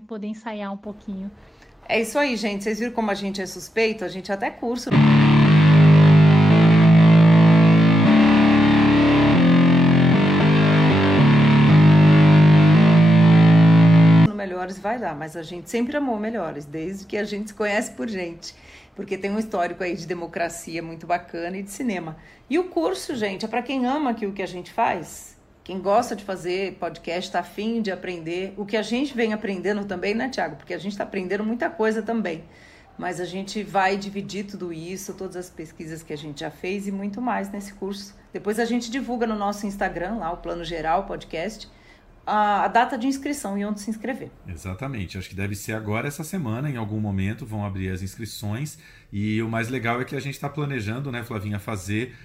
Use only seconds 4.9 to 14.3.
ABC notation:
X:1
M:4/4
L:1/8
Q:"Swing" 1/4=77
K:Am
V:1 name="Distorted electric guitar" clef=bass
[D,,A,,D,] [^G,,^D,^G,]3 [A,,E,A,]4 | [D,,A,,D,]3 [F,,C,F,]2 [G,,D,G,] [^G,,_E,^G,] [=G,,D,=G,] | [D,,A,,D,] [^G,,^D,^G,]3 [A,,E,A,]4 |]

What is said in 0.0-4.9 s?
poder ensaiar um pouquinho É isso aí, gente. Vocês viram como a gente é suspeito? A gente até curso